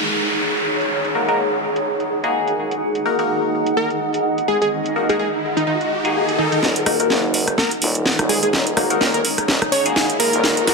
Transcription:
0.00 1.12 A#3 medium
0.00 1.13 D#4 medium
0.00 6.61 D#4 medium
0.00 1.12 F#4 medium
0.00 6.63 G#4 medium
0.00 1.13 A#4 loud
0.00 2.77 C#5 medium
0.00 10.73 F#5 medium
0.00 downlifter medium
0.09 closed hi-hat soft
0.33 closed hi-hat medium
0.57 closed hi-hat medium
0.81 closed hi-hat medium
1.05 closed hi-hat soft
1.15 1.27 A#3 medium
1.15 1.27 D#4 medium
1.15 1.27 F#4 medium
1.15 1.27 A#4 medium
1.28 1.41 A#3 medium
1.28 1.41 D#4 medium
1.28 1.41 F#4 medium
1.28 1.41 A#4 loud
1.28 closed hi-hat medium
1.76 closed hi-hat medium
2.00 closed hi-hat soft
2.24 3.03 A#3 medium
2.24 3.03 D#4 medium
2.24 3.03 F#4 medium
2.24 3.03 G#4 medium
2.24 closed hi-hat medium
2.48 closed hi-hat soft
2.62 6.63 D#5 medium
2.71 closed hi-hat medium
2.82 riser medium
2.95 closed hi-hat soft
3.05 3.16 A#3 medium
3.05 3.16 D#4 medium
3.05 3.16 F#4 medium
3.05 3.16 A#4 loud
3.19 4.93 A#3 medium
3.19 4.94 D#4 medium
3.19 4.94 F#4 medium
3.19 4.93 A#4 medium
3.19 closed hi-hat medium
3.66 closed hi-hat medium
3.77 3.89 A#4 medium
3.90 closed hi-hat soft
4.14 closed hi-hat medium
4.38 closed hi-hat soft
4.48 4.57 G#4 medium
4.62 4.68 G#4 medium
4.62 closed hi-hat medium
4.86 closed hi-hat soft
4.96 5.07 A#3 medium
4.96 5.07 D#4 medium
4.96 5.07 F#4 medium
4.96 5.07 A#4 medium
5.09 5.22 A#3 medium
5.09 5.22 D#4 medium
5.09 5.22 F#4 medium
5.09 5.16 G#4 medium
5.09 5.22 A#4 loud
5.09 closed hi-hat medium
5.19 5.28 G#4 medium
5.57 5.64 D#4 medium
5.57 closed hi-hat medium
5.67 5.76 D#4 medium
5.81 closed hi-hat soft
6.05 6.61 A#3 medium
6.05 6.61 D#4 medium
6.05 6.61 F#4 medium
6.05 6.61 G#4 loud
6.05 closed hi-hat medium
6.29 closed hi-hat soft
6.38 6.47 D#4 medium
6.52 6.59 D#4 medium
6.52 closed hi-hat medium
6.63 7.09 D#1 medium
6.63 10.73 D#4 loud
6.63 snare soft
6.63 riser medium
6.76 closed hi-hat medium
6.86 6.97 A#3 medium
6.86 6.97 D#4 medium
6.86 6.97 F#4 medium
6.86 6.97 A#4 loud
6.86 cross-stick medium
6.86 open hi-hat loud
7.00 8.74 A#3 medium
7.00 8.74 D#4 medium
7.00 8.74 F#4 medium
7.00 10.73 G#4 medium
7.00 8.74 A#4 loud
7.00 closed hi-hat medium
7.10 7.56 F#1 loud
7.10 snare soft
7.30 10.49 C#5 medium
7.34 open hi-hat loud
7.48 cross-stick medium
7.48 closed hi-hat medium
7.58 7.70 A#4 medium
7.58 snare medium
7.71 closed hi-hat soft
7.82 8.17 D#1 loud
7.82 open hi-hat loud
7.95 closed hi-hat medium
8.06 snare medium
8.19 8.51 D#1 loud
8.19 cross-stick medium
8.19 closed hi-hat medium
8.29 8.38 G#4 medium
8.29 open hi-hat loud
8.43 8.49 G#4 medium
8.43 closed hi-hat medium
8.53 8.99 D#1 medium
8.53 snare medium
8.67 closed hi-hat soft
8.77 8.88 A#3 medium
8.77 8.88 D#4 medium
8.77 8.88 F#4 medium
8.77 8.88 A#4 medium
8.77 cross-stick medium
8.77 open hi-hat loud
8.90 9.03 A#3 medium
8.90 9.03 D#4 medium
8.90 9.03 F#4 medium
8.90 9.03 A#4 loud
8.90 closed hi-hat medium
9.01 9.23 D#1 medium
9.01 9.09 A#4 medium
9.01 snare medium
9.14 9.21 A#4 medium
9.14 closed hi-hat soft
9.25 open hi-hat loud
9.38 cross-stick medium
9.38 closed hi-hat medium
9.48 9.60 D#1 loud
9.48 snare medium
9.62 cross-stick medium
9.62 closed hi-hat soft
9.72 9.84 C#5 medium
9.72 open hi-hat loud
9.86 10.44 A#3 medium
9.86 10.44 D#4 medium
9.86 10.44 F#4 medium
9.86 10.44 G#4 loud
9.86 closed hi-hat medium
9.96 snare medium
10.10 closed hi-hat medium
10.20 10.73 A#4 loud
10.20 open hi-hat loud
10.33 10.42 D#1 medium
10.33 10.73 D#5 medium
10.33 closed hi-hat medium
10.44 10.73 D#1 loud
10.44 snare medium
10.57 closed hi-hat medium
10.67 10.73 A#3 medium
10.67 10.73 D#4 medium
10.67 10.73 F#4 medium
10.67 10.73 A#4 medium
10.67 snare medium
10.67 open hi-hat loud

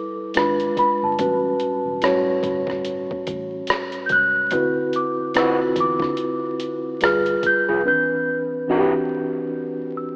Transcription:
0.00 0.16 G3 medium
0.00 0.16 E4 medium
0.00 0.16 A4 medium
0.00 0.17 B4 medium
0.00 0.39 D6 medium
0.34 0.70 G#1 medium
0.34 1.09 G#3 medium
0.34 1.09 D4 medium
0.34 1.10 F4 medium
0.34 1.10 B4 medium
0.34 0.78 B5 medium
0.34 cross-stick loud
0.34 closed hi-hat medium
0.60 closed hi-hat soft
0.77 1.03 B5 medium
0.77 kick medium
0.77 closed hi-hat medium
1.03 1.16 G1 medium
1.03 3.48 A5 medium
1.19 1.53 A1 medium
1.19 1.93 A2 medium
1.19 1.93 G3 medium
1.19 1.93 C#4 medium
1.19 1.94 F#4 medium
1.19 1.94 B4 medium
1.19 kick medium
1.19 closed hi-hat medium
1.60 closed hi-hat medium
1.86 1.99 E1 medium
2.02 3.49 A2 medium
2.02 3.50 G3 medium
2.02 3.50 C#4 medium
2.02 3.50 F#4 medium
2.02 3.50 C#5 medium
2.02 cross-stick medium
2.02 closed hi-hat medium
2.27 muted fingered electric bass stroke soft
2.43 3.11 G1 medium
2.43 kick medium
2.43 closed hi-hat medium
2.67 kick medium
2.67 cross-stick soft
2.85 closed hi-hat medium
3.11 kick medium
3.27 3.61 A1 medium
3.27 kick medium
3.27 closed hi-hat medium
3.67 cross-stick loud
3.67 closed hi-hat medium
3.92 closed hi-hat soft
4.06 4.11 G6 medium
4.06 kick medium
4.06 closed hi-hat medium
4.11 4.53 C#2 medium
4.11 4.97 F#6 medium
4.51 5.05 D2 medium
4.51 5.26 D3 medium
4.51 5.26 C4 medium
4.51 5.26 E4 medium
4.51 5.26 F#4 medium
4.51 5.27 B4 medium
4.51 kick medium
4.51 closed hi-hat medium
4.93 5.38 D6 medium
4.93 closed hi-hat soft
5.19 muted fingered electric bass stroke soft
5.34 6.82 D3 medium
5.34 6.82 C4 medium
5.34 5.58 C4 medium
5.34 6.83 E4 medium
5.34 5.43 F4 soft
5.34 5.58 F#4 medium
5.34 6.83 B4 medium
5.34 5.59 B4 medium
5.34 cross-stick medium
5.34 closed hi-hat medium
5.38 5.79 E6 medium
5.43 6.86 F#4 medium
5.76 5.96 E2 medium
5.76 kick medium
5.76 closed hi-hat medium
5.80 7.07 D6 medium
6.00 6.15 D3 loud
6.00 kick medium
6.00 cross-stick soft
6.17 closed hi-hat medium
6.60 closed hi-hat medium
7.01 7.36 G1 medium
7.01 7.76 G3 medium
7.01 7.76 F4 medium
7.01 7.76 G#4 medium
7.01 7.76 B4 medium
7.01 cross-stick loud
7.01 closed hi-hat medium
7.05 7.46 F6 medium
7.26 closed hi-hat soft
7.43 7.87 G6 loud
7.43 kick medium
7.43 closed hi-hat medium
7.69 7.83 F1 medium
7.69 7.82 F4 soft
7.69 7.81 G#4 soft
7.69 7.81 B4 medium
7.85 7.92 D#3 soft
7.85 8.59 C4 medium
7.85 8.59 D4 medium
7.85 8.60 B4 medium
7.85 10.15 G6 medium
7.91 8.62 E3 medium
8.68 10.15 E3 medium
8.68 10.15 C4 medium
8.68 10.15 D4 medium
8.68 8.92 E4 medium
8.68 8.76 F#4 medium
8.68 8.93 G4 medium
8.68 8.93 B4 medium
8.77 10.15 G4 medium
9.97 10.15 E6 medium

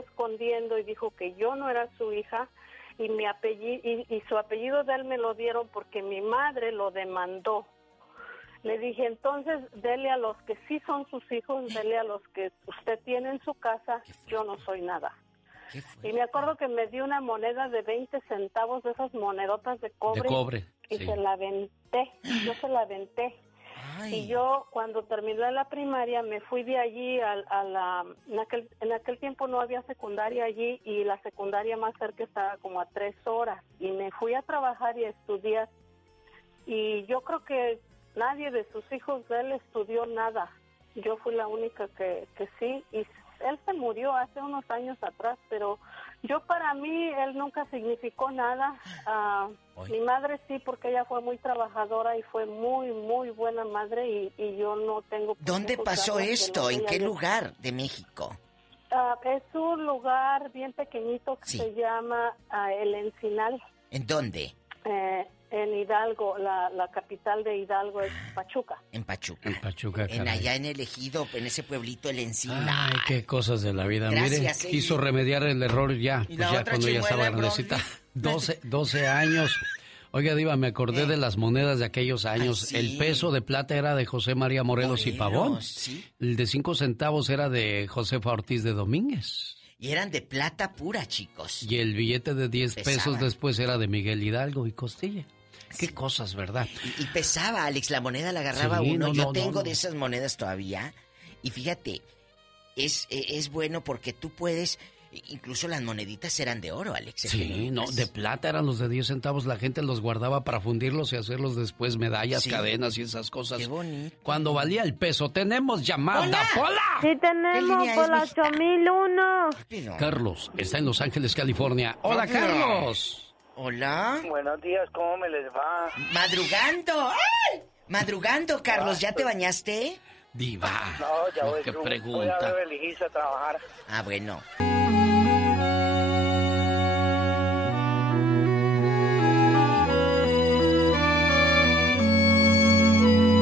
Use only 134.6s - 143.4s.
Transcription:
134.60 137.70 F#2 soft
134.60 134.91 B3 soft
134.60 135.57 G#4 soft
134.60 135.62 G#5 medium
134.89 135.26 A3 soft
135.25 135.61 B3 soft
135.58 136.66 C#4 soft
135.58 137.69 F#4 soft
135.58 137.75 F#5 medium
136.69 137.73 C#4 soft
137.74 139.86 B2 soft
137.74 138.13 D4 soft
138.11 138.48 E4 soft
138.46 138.82 F#4 soft
138.82 139.20 F#4 soft
138.82 139.85 G#4 soft
138.82 139.91 G#5 medium
139.19 139.56 E4 soft
139.54 139.89 D4 soft
139.89 141.96 E2 soft
139.89 140.26 C#4 soft
139.89 140.95 B4 medium
139.89 140.96 B5 medium
140.24 140.62 B3 soft
140.60 140.94 E4 medium
140.94 141.31 D4 soft
140.94 141.98 D5 medium
140.94 142.01 D6 medium
141.29 141.66 C#4 soft
141.64 142.01 B3 soft
141.98 143.42 F#2 medium
141.98 143.42 A3 soft
141.98 143.02 C#5 medium
141.98 143.05 C#6 medium
143.05 143.42 B4 medium
143.05 143.42 B5 medium

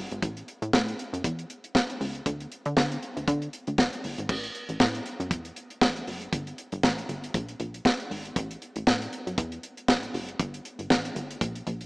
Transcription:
0.11 0.21 G#1 loud
0.11 closed hi-hat soft
0.22 0.43 A1 loud
0.22 kick loud
0.22 closed hi-hat loud
0.37 closed hi-hat soft
0.48 closed hi-hat medium
0.62 0.71 A2 medium
0.62 closed hi-hat medium
0.73 0.94 A2 loud
0.73 kick loud
0.73 snare loud
0.88 closed hi-hat medium
0.99 closed hi-hat medium
1.13 1.22 F#2 medium
1.13 closed hi-hat medium
1.24 1.45 E2 loud
1.24 kick loud
1.24 closed hi-hat loud
1.39 closed hi-hat soft
1.50 closed hi-hat medium
1.64 closed hi-hat soft
1.75 kick loud
1.75 snare loud
1.90 closed hi-hat soft
2.01 2.22 C#2 medium
2.01 open hi-hat medium
2.15 closed hi-hat soft
2.26 2.47 D2 loud
2.26 kick loud
2.26 closed hi-hat loud
2.40 closed hi-hat soft
2.52 closed hi-hat medium
2.66 2.75 D3 loud
2.66 closed hi-hat medium
2.77 2.98 D3 loud
2.77 kick loud
2.77 snare loud
2.92 closed hi-hat medium
3.03 closed hi-hat medium
3.17 3.26 D2 medium
3.17 closed hi-hat medium
3.28 3.49 D3 loud
3.28 kick loud
3.28 closed hi-hat loud
3.42 closed hi-hat soft
3.53 closed hi-hat medium
3.67 3.77 D2 medium
3.67 closed hi-hat medium
3.78 3.90 A1 medium
3.78 kick loud
3.78 snare loud
3.93 closed hi-hat medium
4.04 4.16 G1 medium
4.04 open hi-hat medium
4.18 4.27 G#1 loud
4.18 closed hi-hat soft
4.29 4.50 A1 loud
4.29 kick loud
4.29 crash loud
4.44 closed hi-hat medium
4.55 closed hi-hat medium
4.69 4.78 A1 medium
4.69 closed hi-hat medium
4.80 5.01 A2 loud
4.80 kick loud
4.80 snare loud
4.95 closed hi-hat medium
5.06 closed hi-hat medium
5.20 5.32 F#2 medium
5.20 closed hi-hat medium
5.31 5.52 E2 loud
5.31 kick loud
5.31 closed hi-hat loud
5.45 closed hi-hat soft
5.56 closed hi-hat medium
5.70 closed hi-hat medium
5.81 6.03 A1 medium
5.81 kick loud
5.81 snare loud
5.96 closed hi-hat soft
6.07 6.28 F#1 medium
6.07 open hi-hat medium
6.22 closed hi-hat soft
6.33 6.54 G1 loud
6.33 kick loud
6.33 closed hi-hat loud
6.47 closed hi-hat soft
6.58 closed hi-hat medium
6.72 6.82 G1 medium
6.72 closed hi-hat medium
6.83 7.05 A1 loud
6.83 kick loud
6.83 snare loud
6.98 closed hi-hat medium
7.09 7.30 G1 medium
7.09 closed hi-hat medium
7.24 closed hi-hat medium
7.34 7.55 A#1 loud
7.34 kick loud
7.34 closed hi-hat loud
7.49 closed hi-hat medium
7.60 7.81 A#1 medium
7.60 closed hi-hat medium
7.74 closed hi-hat medium
7.85 kick loud
7.85 snare loud
8.00 closed hi-hat medium
8.10 8.32 G#1 medium
8.10 open hi-hat medium
8.25 closed hi-hat soft
8.36 8.57 A1 loud
8.36 kick loud
8.36 closed hi-hat loud
8.51 closed hi-hat medium
8.62 closed hi-hat medium
8.76 8.85 A1 loud
8.76 closed hi-hat medium
8.87 9.08 A2 loud
8.87 kick loud
8.87 snare loud
9.02 closed hi-hat medium
9.13 closed hi-hat medium
9.27 9.36 F#2 medium
9.27 closed hi-hat medium
9.38 9.59 E2 loud
9.38 kick loud
9.38 closed hi-hat loud
9.52 closed hi-hat medium
9.63 closed hi-hat medium
9.77 closed hi-hat medium
9.88 10.10 A1 medium
9.88 kick loud
9.88 snare loud
10.03 closed hi-hat soft
10.14 10.35 F#1 medium
10.14 open hi-hat medium
10.28 closed hi-hat soft
10.39 10.61 G1 loud
10.39 kick loud
10.39 closed hi-hat loud
10.54 closed hi-hat soft
10.65 closed hi-hat medium
10.79 10.88 G1 loud
10.79 closed hi-hat medium
10.90 11.11 A1 medium
10.90 kick loud
10.90 snare loud
11.05 closed hi-hat medium
11.15 11.37 G1 medium
11.15 closed hi-hat medium
11.31 closed hi-hat medium
11.41 11.62 A#1 loud
11.41 kick loud
11.41 closed hi-hat loud
11.55 closed hi-hat medium
11.67 11.86 A#1 loud
11.67 closed hi-hat medium
11.81 closed hi-hat medium

